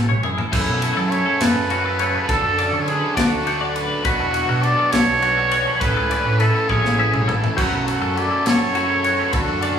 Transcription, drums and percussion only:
0.09 mid tom
0.23 floor tom
0.38 floor tom
0.53 kick, crash
0.82 ride
1.12 ride
1.41 snare, ride
1.70 ride
1.99 ride
2.29 kick, ride
2.58 ride
2.88 ride
3.17 kick, snare, ride
3.47 ride
3.76 ride
4.05 kick, ride
4.34 ride
4.63 ride
4.92 snare, ride
5.22 ride
5.51 ride
5.81 kick, ride
6.11 ride
6.40 ride
6.69 kick, high tom
6.85 snare
7.14 mid tom
7.29 floor tom
7.44 floor tom
7.58 kick, crash
7.88 ride
8.17 ride
8.46 snare, ride
8.75 ride
9.04 ride
9.33 kick, ride
9.62 ride

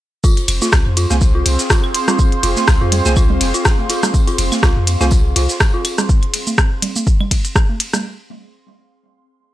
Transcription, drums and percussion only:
0.24 kick, tambourine, shaker
0.37 closed hi-hat
0.48 closed hi-hat, ride, tambourine, claves
0.62 snare, high conga, shaker
0.72 kick, cross-stick, snare, tambourine, shaker
0.97 closed hi-hat, ride, tambourine
1.10 snare, high conga, shaker
1.21 kick, tambourine, shaker
1.46 closed hi-hat, ride, tambourine
1.59 snare, closed hi-hat, shaker
1.70 kick, cross-stick, snare, tambourine, shaker
1.84 claves
1.95 closed hi-hat, ride, tambourine
2.08 cross-stick, low conga, shaker
2.19 kick, tambourine, shaker
2.32 closed hi-hat
2.43 closed hi-hat, ride, tambourine
2.56 snare, high conga, shaker
2.67 kick, cross-stick, snare, tambourine, shaker
2.92 closed hi-hat, ride, tambourine, low conga
3.05 snare, high conga, shaker
3.16 kick, tambourine, claves, shaker
3.30 low conga
3.41 snare, closed hi-hat, ride, tambourine
3.54 closed hi-hat, shaker
3.65 kick, cross-stick, snare, tambourine, shaker
3.79 high conga
3.89 snare, closed hi-hat, ride, tambourine
4.03 cross-stick, closed hi-hat, high conga, low conga, shaker
4.14 kick, tambourine, shaker
4.27 closed hi-hat
4.38 closed hi-hat, ride, tambourine
4.52 snare, high conga, claves, shaker
4.63 kick, cross-stick, snare, tambourine, shaker
4.87 closed hi-hat, ride, tambourine
5.01 snare, high conga, shaker
5.11 kick, tambourine, shaker
5.36 closed hi-hat, ride, tambourine
5.49 snare, closed hi-hat, shaker
5.60 kick, cross-stick, snare, tambourine, shaker
5.85 closed hi-hat, ride, tambourine, claves
5.98 cross-stick, low conga, shaker
6.09 kick, shaker
6.23 closed hi-hat
6.34 closed hi-hat, ride
6.47 high conga, shaker
6.58 kick, cross-stick, shaker
6.82 closed hi-hat, ride, low conga
6.96 high conga, shaker
7.07 kick, shaker
7.21 low conga, claves
7.31 kick, closed hi-hat, ride
7.45 closed hi-hat, shaker
7.56 kick, cross-stick, shaker
7.69 high conga
7.80 closed hi-hat, ride
7.93 cross-stick, high conga, low conga, shaker

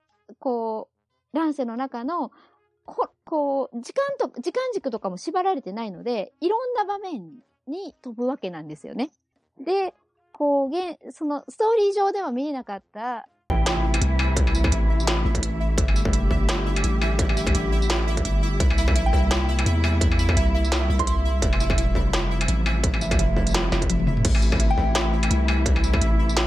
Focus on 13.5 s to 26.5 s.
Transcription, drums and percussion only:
13.66 snare, closed hi-hat
13.94 closed hi-hat, struck metal
14.02 closed hi-hat
14.19 struck metal
14.37 kick, closed hi-hat
14.47 struck metal
14.55 tambourine
14.64 kick, struck metal
14.72 closed hi-hat
15.00 tambourine
15.07 snare, closed hi-hat
15.35 kick, closed hi-hat
15.43 closed hi-hat
15.78 kick, closed hi-hat
15.88 struck metal
15.96 tambourine
16.05 kick
16.13 closed hi-hat
16.31 kick
16.49 snare, closed hi-hat
16.76 closed hi-hat, struck metal
16.84 closed hi-hat
17.02 struck metal
17.19 kick, closed hi-hat
17.29 struck metal
17.37 tambourine
17.47 kick, closed hi-hat, struck metal
17.55 closed hi-hat
17.82 tambourine
17.90 snare, closed hi-hat
18.17 kick, closed hi-hat
18.25 closed hi-hat
18.60 kick, closed hi-hat
18.70 struck metal
18.78 tambourine
18.88 kick, struck metal
18.96 closed hi-hat
19.13 kick
19.31 snare, closed hi-hat
19.59 closed hi-hat, struck metal
19.66 closed hi-hat
19.84 struck metal
20.01 kick, closed hi-hat
20.12 struck metal
20.19 tambourine
20.29 kick, struck metal
20.37 closed hi-hat
20.64 tambourine
20.72 snare, closed hi-hat
20.99 kick, closed hi-hat
21.07 closed hi-hat
21.42 kick, closed hi-hat
21.53 struck metal
21.60 tambourine
21.70 kick, struck metal
21.78 closed hi-hat
21.95 kick
22.13 snare, closed hi-hat
22.41 closed hi-hat, struck metal
22.48 closed hi-hat
22.66 struck metal
22.84 kick, closed hi-hat
22.94 struck metal
23.01 tambourine
23.11 kick, closed hi-hat, tambourine, struck metal
23.19 closed hi-hat
23.37 kick
23.47 closed hi-hat, tambourine
23.49 tambourine
23.51 tambourine
23.53 snare, closed hi-hat, tambourine
23.72 snare
23.82 kick, closed hi-hat
23.90 closed hi-hat, high tom
24.00 high tom
24.07 mid tom
24.17 mid tom
24.25 kick, closed hi-hat, crash
24.35 struck metal
24.42 tambourine
24.52 kick, struck metal
24.60 closed hi-hat
24.78 kick
24.95 snare, closed hi-hat
25.23 closed hi-hat, struck metal
25.31 closed hi-hat
25.48 struck metal
25.66 kick, closed hi-hat
25.76 struck metal
25.84 tambourine
25.94 kick, struck metal
26.02 closed hi-hat
26.29 tambourine
26.37 snare, closed hi-hat

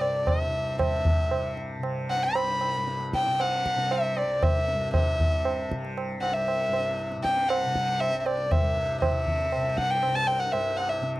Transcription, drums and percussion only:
0.01 tabla na
0.27 tabla na, tabla ge
0.53 tabla te
0.79 tabla na, tabla ge
1.05 tabla ge
1.31 tabla na
1.57 tabla te
1.83 tabla na
2.10 tabla na
2.35 tabla na
2.61 tabla na
2.88 tabla te
3.01 tabla te
3.13 tabla ke
3.27 tabla te
3.40 tabla na
3.66 tabla ke
3.78 tabla te
3.91 tabla na
4.17 tabla na
4.43 tabla na, tabla ge
4.68 tabla te
4.94 tabla na, tabla ge
5.20 tabla ge
5.45 tabla na
5.71 tabla ke
5.85 tabla te
5.98 tabla na
6.23 tabla na
6.48 tabla na
6.73 tabla na
6.99 tabla te
7.12 tabla te
7.25 tabla ke
7.37 tabla te
7.50 tabla na
7.75 tabla ke
7.88 tabla te
8.01 tabla na
8.26 tabla na
8.52 tabla na, tabla ge
8.77 tabla te
9.02 tabla na, tabla ge
9.27 tabla ge
9.52 tabla na
9.78 tabla ke
9.90 tabla te
10.03 tabla na
10.28 tabla na
10.53 tabla na
10.79 tabla na
11.03 tabla te
11.16 tabla te

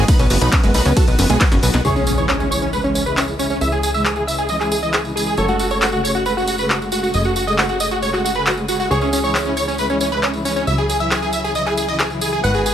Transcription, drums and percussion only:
0.08 kick, closed hi-hat, ride, tambourine
0.19 closed hi-hat, tambourine
0.30 open hi-hat, tambourine
0.41 closed hi-hat, tambourine
0.52 kick, clap, closed hi-hat, ride, tambourine
0.63 closed hi-hat, tambourine
0.74 open hi-hat, tambourine
0.85 closed hi-hat, tambourine
0.97 kick, closed hi-hat, ride, tambourine
1.08 closed hi-hat, tambourine
1.19 open hi-hat, tambourine
1.29 closed hi-hat, tambourine
1.41 kick, snare, clap, closed hi-hat, ride, tambourine
1.52 snare, closed hi-hat, tambourine
1.63 open hi-hat, tambourine
1.73 snare, closed hi-hat, tambourine
1.85 tambourine
1.96 tambourine
2.07 tambourine
2.18 tambourine
2.29 clap, tambourine
2.40 tambourine
2.52 tambourine
2.73 tambourine
2.84 tambourine
2.95 tambourine
3.06 tambourine
3.17 clap, tambourine
3.28 tambourine
3.39 tambourine
3.50 tambourine
3.61 tambourine
3.72 tambourine
3.83 tambourine
3.94 tambourine
4.05 clap, tambourine
4.16 tambourine
4.28 tambourine
4.38 tambourine
4.49 tambourine
4.61 clap, tambourine
4.72 tambourine
4.83 tambourine
4.93 clap, tambourine
5.05 tambourine
5.17 tambourine
5.26 tambourine
5.37 tambourine
5.48 tambourine
5.59 tambourine
5.71 tambourine
5.82 clap, tambourine
5.92 tambourine
6.05 tambourine
6.26 tambourine
6.38 tambourine
6.47 tambourine
6.58 tambourine
6.70 clap, tambourine
6.82 tambourine
6.92 tambourine
7.04 tambourine
7.14 tambourine
7.25 tambourine
7.36 tambourine
7.48 tambourine
7.58 clap, tambourine
7.69 tambourine
7.80 tambourine
7.91 tambourine
8.02 tambourine
8.13 clap, tambourine
8.26 tambourine
8.35 tambourine
8.46 clap, tambourine
8.57 tambourine
8.68 tambourine
8.80 tambourine
8.91 tambourine
9.01 tambourine
9.13 tambourine
9.24 tambourine
9.35 clap, tambourine
9.45 tambourine
9.57 tambourine
9.68 tambourine
9.78 tambourine
9.90 tambourine
10.01 tambourine
10.12 tambourine
10.23 clap, tambourine
10.34 tambourine
10.45 tambourine
10.56 tambourine
10.67 tambourine
10.78 tambourine
10.90 tambourine
11.00 tambourine
11.11 clap, tambourine
11.23 tambourine
11.33 tambourine
11.45 tambourine
11.55 tambourine
11.66 clap, tambourine
11.77 tambourine
11.88 tambourine
11.99 clap, tambourine
12.10 tambourine
12.21 tambourine
12.33 tambourine
12.44 tambourine
12.54 tambourine
12.66 tambourine

